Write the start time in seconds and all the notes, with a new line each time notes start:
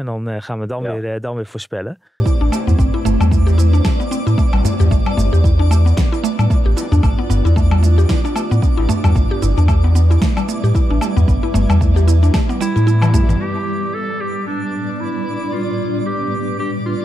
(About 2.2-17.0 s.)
Already playing: A3 C4 E4 B4 C5 D5
2.26 E4, kick, shaker
2.41 A1 D4
2.52 A3, darbuka tek, low woodblock, shaker
2.67 E2 B3, darbuka dum, shaker
2.79 A1 C4, kick, shaker
2.94 E4
3.05 G1 A3, darbuka dum, shaker
3.20 E2 G3, darbuka ka, low woodblock, shaker
3.31 A3, kick, shaker
3.47 G4, darbuka tek, shaker
3.58 E4, shaker
3.73 D4, darbuka ka, shaker
3.84 A3, kick, snare, low woodblock, shaker
4.00 B3, darbuka ka, shaker
4.11 C4, shaker
4.27 A2 E4, shaker
4.38 A3, kick, shaker
4.53 A1 G3, darbuka tek, low woodblock
4.65 A3, darbuka dum, shaker
4.79 E2 G4, darbuka ka, darbuka tek, darbuka dum, shaker
4.91 A1 A3 B3 D4 F4 D5, kick, shaker
5.06 G3, low woodblock
5.17 G1 A3, darbuka dum, shaker
5.33 E2 G4, darbuka ka, shaker
5.44 E4, kick, shaker
5.59 D4, darbuka tek
5.71 A3, low woodblock, shaker
5.85 B3, darbuka ka, shaker
5.97 B3, kick, snare, shaker
6.12 E4, darbuka tek, shaker
6.24 A3, shaker
6.39 A2 G3, low woodblock, shaker
6.50 A3, kick, shaker
6.65 A1 G4
6.77 E4, darbuka tek, shaker
6.92 E2 D4, darbuka dum, shaker
7.03 A1 A3, kick, low woodblock, shaker
7.19 B3
7.30 G1 B3, darbuka dum, shaker
7.45 E2 E4, darbuka ka, shaker
7.56 A3, kick, shaker
7.71 G3, darbuka tek, low woodblock
7.83 A3, shaker
7.98 G4, darbuka ka, shaker
8.09 E4, kick, snare, shaker
8.24 D4, darbuka ka, shaker
8.36 A3, low woodblock, shaker
8.51 A2 B3, shaker
8.62 B3, kick, shaker
8.77 A1 E4, darbuka tek
8.89 A3, darbuka dum, shaker
9.04 E2 G3, darbuka ka, darbuka tek, darbuka dum, low woodblock, shaker
9.15 A1 G3 A3 E4 B4 E5, kick, shaker
9.31 G4
9.42 G1 E4, darbuka dum, shaker
9.57 E2 D4, darbuka ka, shaker
9.68 A3, kick, low woodblock, shaker
9.84 B3, darbuka tek
9.95 B3, shaker
10.10 E4, darbuka ka, shaker
10.22 A3, kick, snare, shaker
10.36 G3, darbuka tek, low woodblock, shaker
10.49 A3, shaker
10.64 A2 G4, shaker
10.75 E4, kick, shaker
10.90 A1 D4
11.01 A3, darbuka tek, low woodblock, shaker
11.17 E2 B3, darbuka dum, shaker
11.28 A1 B3, kick, shaker
11.43 E4
11.54 G1 A3, darbuka dum, shaker
11.69 E2 G3, darbuka ka, low woodblock, shaker
11.81 A3, kick, shaker
11.96 G4, darbuka tek, shaker
12.08 E4, shaker
12.23 D4, darbuka ka, shaker
12.34 A3, kick, snare, low woodblock, shaker
12.49 B3, darbuka ka, shaker
12.61 G3 E4, shaker
12.76 A2 E4, darbuka tek, shaker
12.87 E4, shaker
13.02 E3, darbuka ka, darbuka tek, low woodblock, shaker
13.14 A1 A3, darbuka dum, shaker
13.28 E3, darbuka ka, darbuka tek, darbuka dum, shaker
13.40 A2 G3 B3 D4 G4 B4 D5, closed hi-hat, shaker
13.68 shaker
13.83 shaker
13.94 A4, shaker
14.21 G4, shaker
14.35 closed hi-hat, shaker
14.47 D4, closed hi-hat, shaker
14.63 shaker
14.74 shaker
14.88 closed hi-hat
15.00 E4, closed hi-hat, shaker
15.15 closed hi-hat
15.42 closed hi-hat
15.53 F4, closed hi-hat
15.80 shaker
15.95 closed hi-hat, shaker
16.06 G4, closed hi-hat, shaker
16.33 shaker
16.48 closed hi-hat, shaker
16.59 G4, closed hi-hat, shaker
16.74 closed hi-hat, shaker
16.86 F4, shaker
17.00 closed hi-hat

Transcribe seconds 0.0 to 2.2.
En dan gaan we dan, weer, dan weer voorspellen.